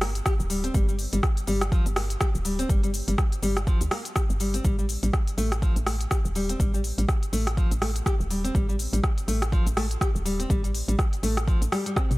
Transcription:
Already playing: fm bass G1
0.01 nylon-string guitar A#3, cross-stick, open hi-hat, shaker
0.15 closed hi-hat, shaker
0.25 nylon-string guitar G4, kick, cross-stick, shaker
0.40 fm bass D1, shaker
0.50 nylon-string guitar G3, open hi-hat, shaker
0.64 nylon-string guitar C4, closed hi-hat, shaker
0.74 fm bass G1, nylon-string guitar G3, kick, shaker
0.88 nylon-string guitar G3, shaker
0.99 open hi-hat, shaker
1.13 fm bass G1, nylon-string guitar G3, closed hi-hat, shaker
1.23 kick, cross-stick, shaker
1.37 closed hi-hat, shaker
1.47 fm bass G1, nylon-string guitar G3, open hi-hat, shaker
1.61 cross-stick, closed hi-hat, shaker
1.72 nylon-string guitar F3, kick, shaker
1.86 fm bass G1, closed hi-hat, shaker
1.96 nylon-string guitar A#3, cross-stick, open hi-hat, shaker
2.10 closed hi-hat, shaker
2.21 nylon-string guitar G4, kick, cross-stick, shaker
2.35 fm bass D1, shaker
2.45 nylon-string guitar G3, open hi-hat, shaker
2.59 nylon-string guitar C4, closed hi-hat, shaker
2.69 fm bass G1, nylon-string guitar G3, kick, shaker
2.83 nylon-string guitar G3, closed hi-hat, shaker
2.94 open hi-hat, shaker
3.08 fm bass G1, nylon-string guitar G3, closed hi-hat, shaker
3.18 kick, cross-stick, shaker
3.32 closed hi-hat, shaker
3.43 fm bass G1, nylon-string guitar G3, open hi-hat, shaker
3.57 cross-stick, closed hi-hat, shaker
3.67 nylon-string guitar F3, kick, shaker
3.81 fm bass D2, closed hi-hat, shaker
3.91 nylon-string guitar A#3, cross-stick, open hi-hat, shaker
4.05 closed hi-hat, shaker
4.16 nylon-string guitar G4, kick, cross-stick, shaker
4.30 fm bass G1, shaker
4.40 nylon-string guitar G3, open hi-hat, shaker
4.54 nylon-string guitar C4, closed hi-hat, shaker
4.65 fm bass A1, nylon-string guitar G3, kick, shaker
4.79 nylon-string guitar G3, shaker
4.89 open hi-hat, shaker
5.03 fm bass A1, nylon-string guitar G3, closed hi-hat, shaker
5.13 kick, cross-stick, shaker
5.27 closed hi-hat, shaker
5.38 fm bass A1, nylon-string guitar A3, open hi-hat, shaker
5.52 cross-stick, closed hi-hat, shaker
5.62 nylon-string guitar F3, kick, shaker
5.76 fm bass A1, closed hi-hat, shaker
5.87 nylon-string guitar A3, cross-stick, open hi-hat, shaker
6.01 closed hi-hat, shaker
6.11 nylon-string guitar G4, kick, cross-stick, shaker
6.25 fm bass D#1, shaker
6.35 nylon-string guitar G3, open hi-hat, shaker
6.49 nylon-string guitar C4, closed hi-hat, shaker
6.60 fm bass A1, nylon-string guitar G3, kick, shaker
6.74 nylon-string guitar G3, shaker
6.84 open hi-hat, shaker
6.98 fm bass A1, nylon-string guitar G3, closed hi-hat, shaker
7.09 kick, cross-stick, shaker
7.23 closed hi-hat, shaker
7.33 fm bass A1, nylon-string guitar A3, open hi-hat, shaker
7.47 cross-stick, closed hi-hat, shaker
7.57 nylon-string guitar F3, kick, shaker
7.71 fm bass A1, closed hi-hat, shaker
7.82 nylon-string guitar A3, cross-stick, open hi-hat, shaker
7.96 closed hi-hat, shaker
8.06 nylon-string guitar G4, kick, cross-stick, shaker
8.20 fm bass D#1, shaker
8.31 nylon-string guitar G3, open hi-hat, shaker
8.44 nylon-string guitar C4, closed hi-hat, shaker
8.55 fm bass A1, nylon-string guitar G3, kick, shaker
8.69 nylon-string guitar G3, shaker
8.79 open hi-hat, shaker
8.93 fm bass A1, nylon-string guitar G3, closed hi-hat, shaker
9.04 kick, cross-stick, shaker
9.18 closed hi-hat, shaker
9.28 fm bass A1, nylon-string guitar A3, open hi-hat, shaker
9.42 cross-stick, closed hi-hat, shaker
9.52 nylon-string guitar F3, kick, shaker
9.66 fm bass A1, closed hi-hat, shaker
9.77 nylon-string guitar A3, cross-stick, open hi-hat, shaker
9.91 closed hi-hat, shaker
10.01 nylon-string guitar G4, kick, cross-stick, shaker
10.15 fm bass D#1, shaker
10.25 nylon-string guitar G3, open hi-hat, shaker
10.39 nylon-string guitar C4, closed hi-hat, shaker
10.50 fm bass A1, nylon-string guitar G3, kick, shaker
10.64 nylon-string guitar G3, closed hi-hat, shaker
10.75 open hi-hat, shaker
10.88 fm bass A1, nylon-string guitar G3, closed hi-hat, shaker
10.99 kick, cross-stick, shaker
11.13 closed hi-hat, shaker
11.23 fm bass A1, nylon-string guitar A3, open hi-hat, shaker
11.37 cross-stick, closed hi-hat, shaker
11.47 nylon-string guitar F3, kick, shaker
11.62 fm bass A1, closed hi-hat, shaker
11.72 nylon-string guitar G3, cross-stick, open hi-hat, shaker
11.86 nylon-string guitar G3, closed hi-hat, shaker
11.96 nylon-string guitar C4, kick, cross-stick, shaker
12.10 fm bass A1, closed hi-hat, high tom, shaker

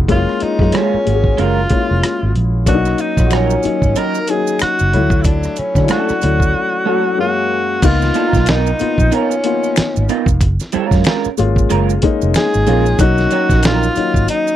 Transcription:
Already playing: upright piano A#3 F4 F#4 G#4 A#4
0.08 fingered electric bass F#1, upright piano G#3 A#3 C#4 E4, tenor saxophone F4, kick, closed hi-hat
0.16 upright piano F4
0.29 cross-stick
0.40 tenor saxophone D#4, muted fingered electric bass stroke, closed hi-hat
0.59 fingered electric bass F#2, upright piano G#3 A#3 C#4 F4, kick, cross-stick
0.72 clean electric guitar G#3 C#4 F4 A#4, tenor saxophone C#4, cross-stick, closed hi-hat
0.94 muted fingered electric bass stroke
1.05 fingered electric bass G#1, upright piano G#3 A#3 C#4 F#4, closed hi-hat
1.13 upright piano G#4
1.24 kick
1.38 fingered electric bass F#1, clean electric guitar G#3 C#4 F4 A#4, tenor saxophone F4, closed hi-hat
1.70 upright piano G#3 A#3 C#4 E4, kick, closed hi-hat
1.78 upright piano F4
1.91 fingered electric bass F1
2.03 cross-stick, closed hi-hat
2.23 fingered electric bass G#1
2.35 fingered electric bass A#1, closed hi-hat
2.66 fingered electric bass B1, upright piano F#3 A#3 C#4 D4, tenor saxophone F#4, kick, closed hi-hat, maracas
2.74 upright piano D#4
2.85 cross-stick, maracas
2.98 tenor saxophone D#4, closed hi-hat, maracas
3.17 fingered electric bass A#1, upright piano F#3 A#3 C#4 F4, kick, cross-stick, maracas
3.26 upright piano F#4
3.31 clean electric guitar F#3 C#4 D#4 A#4, tenor saxophone C#4, finger snap, cross-stick, closed hi-hat, maracas
3.50 maracas
3.63 upright piano F#3 A#3 C#4 D#4, muted fingered electric bass stroke, closed hi-hat, maracas
3.82 fingered electric bass G#1, kick, maracas
3.96 clean electric guitar F#3 C#4 D#4 A#4, tenor saxophone A#4, closed hi-hat, maracas
4.15 maracas
4.27 upright piano F#3 A#3 C#4 D#4, tenor saxophone G#4, closed hi-hat, maracas
4.47 maracas
4.59 tenor saxophone F#4, finger snap, muted fingered electric bass stroke, cross-stick, closed hi-hat, maracas
4.79 fingered electric bass F#1, maracas
4.93 fingered electric bass D2, upright piano F#3 A3 E4 C#5, closed hi-hat
5.10 kick, maracas
5.21 tenor saxophone E4, kick, closed hi-hat, maracas
5.26 tenor saxophone D4
5.43 cross-stick, maracas
5.56 tenor saxophone C#4, muted fingered electric bass stroke, closed hi-hat, maracas
5.75 fingered electric bass D3, upright piano F#3 A3 C#4 D4, kick, cross-stick, maracas
5.84 upright piano E4
5.88 clean electric guitar A3 C#4 F#4 A4, tenor saxophone F#4, finger snap, cross-stick, closed hi-hat, maracas
6.09 muted fingered electric bass stroke, cross-stick, maracas
6.21 fingered electric bass D2, upright piano F#3 A3 C#4 E4, closed hi-hat, maracas
6.40 kick, maracas
6.85 upright piano F#3 A3 C#4 F#4, clean electric guitar A3 C#4 F#4 A4
7.18 upright piano F#2 G#3 A#3 C#4 F5, tenor saxophone F#4
7.82 fingered electric bass C#2, upright piano A#3 B3 D#4 F4, tenor saxophone F4, kick, closed hi-hat, crash, maracas
8.02 snare, maracas
8.14 clean electric guitar A#3 D4 E4 A4, closed hi-hat, maracas
8.27 clean electric guitar B3 D#4 F4 A#4
8.33 fingered electric bass B1, kick, snare, maracas
8.46 clean electric guitar B3 D#4 F4 A#4, tenor saxophone D#4, finger snap, snare, closed hi-hat, maracas
8.67 maracas
8.79 upright piano A#3 B3 D#4 F4, muted fingered electric bass stroke, closed hi-hat, maracas
8.98 fingered electric bass A#1, kick, maracas
9.12 clean electric guitar B3 D#4 F4 A#4, tenor saxophone C#4, closed hi-hat, maracas
9.31 maracas
9.44 upright piano A#3 B3 D#4 F4, closed hi-hat
9.63 maracas
9.76 finger snap, muted fingered electric bass stroke, snare, closed hi-hat, maracas
9.96 fingered electric bass G#1, maracas
10.09 clean electric guitar B3 D#4 F4 A#4, closed hi-hat, maracas
10.26 fingered electric bass F1, kick, maracas
10.41 fingered electric bass F#1, kick, closed hi-hat, maracas
10.60 snare, maracas
10.72 clean electric guitar G3 C4 E4 A4, muted fingered electric bass stroke, closed hi-hat, maracas
10.85 clean electric guitar G#3 C#4 F4 A#4
10.91 fingered electric bass F#2, kick, snare, maracas
11.04 clean electric guitar G#3 C#4 F4 A#4, finger snap, snare, closed hi-hat, maracas
11.24 muted fingered electric bass stroke, maracas
11.37 fingered electric bass G#1, upright piano G#3 A#3 C#4 F4, closed hi-hat, maracas
11.56 kick, maracas
11.70 fingered electric bass F#1, clean electric guitar G#3 C#4 F4 A#4, closed hi-hat, maracas
11.89 maracas
12.02 upright piano G#3 A#3 C#4 D#4, kick, closed hi-hat
12.21 fingered electric bass F1, maracas
12.34 tenor saxophone G#4, finger snap, snare, closed hi-hat, maracas
12.54 fingered electric bass G#1, maracas
12.67 fingered electric bass A#1, upright piano G#3 A#3 C#4 F4, clean electric guitar G#3 C#4 F4 A#4, closed hi-hat, maracas
12.86 maracas
12.99 fingered electric bass B1, upright piano F#3 A#3 C#4 D#4, tenor saxophone F#4, kick, closed hi-hat, maracas
13.18 snare, maracas
13.31 clean electric guitar F#3 C#4 D#4 A#4, closed hi-hat, maracas
13.50 fingered electric bass A#1, kick, snare, maracas
13.63 clean electric guitar F#3 C#4 D#4 A#4, tenor saxophone F4, finger snap, snare, closed hi-hat, maracas
13.83 maracas
13.95 upright piano F#3 A#3 C#4 D#4, muted fingered electric bass stroke, closed hi-hat, maracas
14.14 fingered electric bass G#1, kick, maracas
14.28 tenor saxophone D#4, closed hi-hat, maracas
14.47 maracas

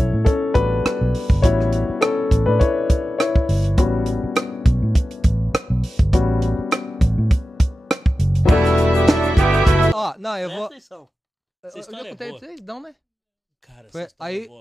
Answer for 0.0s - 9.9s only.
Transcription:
Already playing: fingered electric bass B1, grand piano G3 B3 C#4 E4 F#4 A4 C#5
0.14 fingered electric bass A2
0.25 grand piano C#4 A4, kick, closed hi-hat
0.54 fingered electric bass A1, grand piano G3 B3 C#4 D4 F#4 B4, kick, closed hi-hat
0.85 muted fingered electric bass stroke, cross-stick, closed hi-hat
1.01 fingered electric bass B1
1.15 open hi-hat
1.30 fingered electric bass G1, kick
1.42 fingered electric bass A1, grand piano G3 B3 C#4 E4 F#4 C#5, kick, closed hi-hat
1.61 cross-stick
1.73 closed hi-hat
1.89 muted fingered electric bass stroke
2.01 grand piano C#4 A4, cross-stick, closed hi-hat
2.31 fingered electric bass A1, kick, closed hi-hat
2.46 fingered electric bass A2, grand piano D4 B4
2.60 grand piano E4 C#5, kick, closed hi-hat
2.90 kick, closed hi-hat
3.18 grand piano E4 C#5, cross-stick, closed hi-hat
3.36 kick
3.49 fingered electric bass G1, open hi-hat
3.64 closed hi-hat
3.78 fingered electric bass A1, grand piano G3 B3 C#4 F#4, kick, closed hi-hat
4.06 closed hi-hat
4.24 muted fingered electric bass stroke
4.36 cross-stick, closed hi-hat
4.66 fingered electric bass B1, kick, closed hi-hat
4.82 fingered electric bass A2
4.95 kick, closed hi-hat
5.11 closed hi-hat
5.24 fingered electric bass A1, kick, closed hi-hat
5.54 muted fingered electric bass stroke, cross-stick, closed hi-hat
5.70 fingered electric bass B1
5.84 open hi-hat
5.99 fingered electric bass G1, kick, closed hi-hat
6.13 fingered electric bass A1, grand piano G3 B3 C#4 F#4, kick, closed hi-hat
6.42 closed hi-hat
6.59 muted fingered electric bass stroke
6.71 cross-stick, closed hi-hat
7.01 fingered electric bass A1, kick, closed hi-hat
7.18 fingered electric bass A2
7.31 kick, closed hi-hat
7.60 kick, closed hi-hat
7.91 cross-stick, closed hi-hat
8.06 kick
8.19 fingered electric bass F#1, closed hi-hat
8.35 closed hi-hat
8.45 fingered electric bass E1, horn section B2 A3 E4, grand piano F#3 B3 D4, string section E4 E5, french horn section F#4, kick, crash, shaker
8.50 french horn section D3 G3 A3, grand piano G3 F#4 A4
8.65 snare, shaker
8.78 closed hi-hat, shaker
8.94 horn section D3 B3 G4, shaker
9.08 horn section F#3 D4 A4, snare, closed hi-hat, shaker
9.23 shaker
9.37 fingered electric bass G1, horn section D3 B3 G4, kick, closed hi-hat, shaker
9.54 shaker
9.66 fingered electric bass F#1, horn section B2 A3 E4, kick, closed hi-hat, shaker
9.82 closed hi-hat, shaker

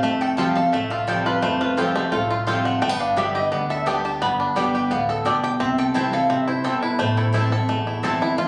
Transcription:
Already playing: five-string banjo F4
0.03 upright bass F1, steel-string acoustic guitar F2, five-string banjo A3, resonator guitar played with a steel bar E5
0.21 five-string banjo A4, resonator guitar played with a steel bar G5
0.37 steel-string acoustic guitar F3 G3 C4 G4, mandolin A3 F4 C5 G5, five-string banjo F4, resonator guitar played with a steel bar A5
0.55 steel-string acoustic guitar C4 G4, five-string banjo A4, resonator guitar played with a steel bar F5
0.72 upright bass C2, steel-string acoustic guitar A2, five-string banjo A3, resonator guitar played with a steel bar E5
0.90 five-string banjo F4, resonator guitar played with a steel bar F5
1.07 steel-string acoustic guitar F3 G3 C4 G4, mandolin A3 F4 C5 G5, five-string banjo A4, resonator guitar played with a steel bar D5
1.26 five-string banjo F4, resonator guitar played with a steel bar B4
1.42 upright bass F1, steel-string acoustic guitar F2, five-string banjo A3, resonator guitar played with a steel bar C5
1.61 five-string banjo F4, resonator guitar played with a steel bar B4
1.77 steel-string acoustic guitar F3 G3 C4 G4, mandolin A3 F4 C5 G5, five-string banjo F4, resonator guitar played with a steel bar A4
1.95 five-string banjo A3, resonator guitar played with a steel bar G4
2.12 upright bass C2, steel-string acoustic guitar A2, five-string banjo F4, resonator guitar played with a steel bar A4
2.30 five-string banjo F4, resonator guitar played with a steel bar F4
2.47 steel-string acoustic guitar F3 G3 C4 G4, mandolin A3 F4 C5 G5, five-string banjo F4
2.65 five-string banjo A3, resonator guitar played with a steel bar F#5
2.82 upright bass G1, steel-string acoustic guitar G2, five-string banjo A3, resonator guitar played with a steel bar G5
2.89 five-string banjo B3
2.99 five-string banjo D4, resonator guitar played with a steel bar F5
3.16 steel-string acoustic guitar D3 G3 B3 G4, five-string banjo G3, mandolin B3 G4 D5 G5, resonator guitar played with a steel bar E5
3.35 five-string banjo G4, resonator guitar played with a steel bar D#5
3.52 upright bass D2, steel-string acoustic guitar D3, five-string banjo B3, resonator guitar played with a steel bar D5
3.70 five-string banjo A4, resonator guitar played with a steel bar E5
3.86 steel-string acoustic guitar D3 G3 B3 G4, mandolin B3 G4 D5 G5, five-string banjo D4, resonator guitar played with a steel bar G5
4.05 five-string banjo G4, resonator guitar played with a steel bar A5
4.21 upright bass G1, steel-string acoustic guitar G2, five-string banjo B3, resonator guitar played with a steel bar B5
4.40 five-string banjo D4
4.56 steel-string acoustic guitar D3 G3 B3 G4, five-string banjo G3, mandolin B3 G4 D5 G5
4.75 five-string banjo G4, resonator guitar played with a steel bar G5
4.91 upright bass D2, steel-string acoustic guitar A2, five-string banjo B3, resonator guitar played with a steel bar F5
5.09 five-string banjo A4, resonator guitar played with a steel bar A4
5.25 steel-string acoustic guitar B2, mandolin B3 G4 D5 G5, five-string banjo D4, resonator guitar played with a steel bar D5
5.43 five-string banjo G4, resonator guitar played with a steel bar G5
5.60 upright bass C2, steel-string acoustic guitar C3, five-string banjo C4, resonator guitar played with a steel bar E5
5.78 five-string banjo A4, resonator guitar played with a steel bar G5
5.94 steel-string acoustic guitar E3 G3 C4 E4, mandolin C4 E4 C5 G5, five-string banjo E4, resonator guitar played with a steel bar A5
6.12 steel-string acoustic guitar C4 E4, five-string banjo A4, resonator guitar played with a steel bar F5
6.29 upright bass G1, steel-string acoustic guitar C3, five-string banjo C4, resonator guitar played with a steel bar E5
6.48 five-string banjo E4, resonator guitar played with a steel bar C5
6.64 steel-string acoustic guitar B2, mandolin C4 E4 C5 G5, resonator guitar played with a steel bar A4, five-string banjo A4
6.83 five-string banjo E4, resonator guitar played with a steel bar B4
6.99 upright bass A1, steel-string acoustic guitar A2, five-string banjo A3, resonator guitar played with a steel bar C5
7.17 resonator guitar played with a steel bar E4, five-string banjo A4
7.33 steel-string acoustic guitar E3 A3 C4 E4, mandolin C4 E4 C5 A5, five-string banjo E4
7.51 steel-string acoustic guitar C4 E4, five-string banjo A4
7.68 upright bass A1, steel-string acoustic guitar E2, five-string banjo A3
7.87 five-string banjo E4
8.03 upright bass G1, steel-string acoustic guitar E3 A3 C4 E4, mandolin C4 E4 C5 A5, five-string banjo A4
8.22 five-string banjo E4
8.38 upright bass F1, steel-string acoustic guitar F2, five-string banjo F4

